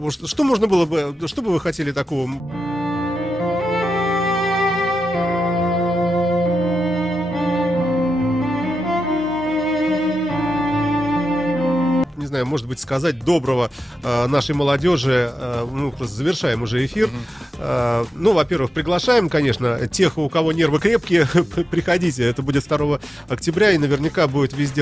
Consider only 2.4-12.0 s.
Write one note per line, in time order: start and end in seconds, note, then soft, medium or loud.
2.40 2.54 F2 soft
2.40 2.55 D3 soft
2.40 4.24 A#3 soft
2.40 3.81 D4 soft
2.51 5.12 A#1 soft
2.51 3.17 D4 medium
2.96 5.56 F2 soft
3.16 3.41 D#4 medium
3.39 4.68 F3 soft
3.39 3.63 F4 medium
3.61 3.84 A4 medium
3.82 6.44 D4 soft
3.82 5.16 G4 medium
4.26 6.89 A#3 soft
4.69 6.00 F3 soft
5.13 7.79 A#1 soft
5.13 6.47 F4 medium
5.57 7.79 F2 soft
6.01 7.31 F3 soft
6.46 7.79 D4 soft
6.46 7.32 D#4 medium
6.90 7.79 A#3 soft
7.32 7.79 F3 soft
7.32 7.75 D4 medium
7.77 10.28 A1 soft
7.77 8.43 C4 medium
8.19 10.33 A2 soft
8.41 8.65 D4 medium
8.60 9.85 F#3 soft
8.60 8.84 D#4 medium
8.85 9.04 F4 medium
9.03 11.56 D#4 soft
9.03 10.32 D#4 medium
9.44 12.00 C4 soft
9.86 10.32 F#3 soft
10.29 12.04 A1 medium
10.29 11.56 D4 medium
10.71 12.04 A2 soft
11.15 12.04 F3 soft
11.56 12.04 C4 medium
11.56 12.04 D#4 soft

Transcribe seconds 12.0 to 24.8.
не знаю, может быть, сказать доброго а, нашей молодежи? А, Ну, просто завершаем уже эфир. А, Ну, во-первых, приглашаем, конечно, тех, у кого нервы крепкие, приходите. Это будет 2 октября, и наверняка будет везде